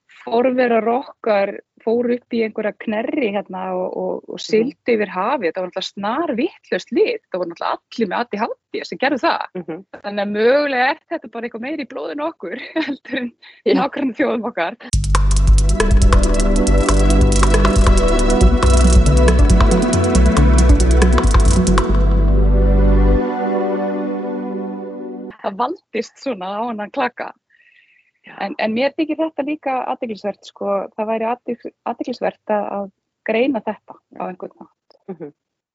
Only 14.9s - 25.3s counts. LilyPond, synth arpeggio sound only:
\new Staff \with { instrumentName = "Synth arpeggio sound" } { \clef bass \time 4/4 \key g \major \tempo 4 = 138 r1 | r1 | fis16 b16 fis,16 r16 fis16 fis16 d16 r16 fis16 d'16 fis16 r16 fis16 b16 fis,16 r16 | fis16 fis16 d16 r16 fis16 d'16 fis16 r16 fis16 b16 b16 r16 fis,16 fis16 fis16 r16 |
g8 r2. r8 | r1 | }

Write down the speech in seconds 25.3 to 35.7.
Það valdist svona á hann að klaka. En, en mér þykir þetta líka aðdeglisvert, sko, það væri aðdeglisvert að, greina þetta á einhvern nátt. Mhm.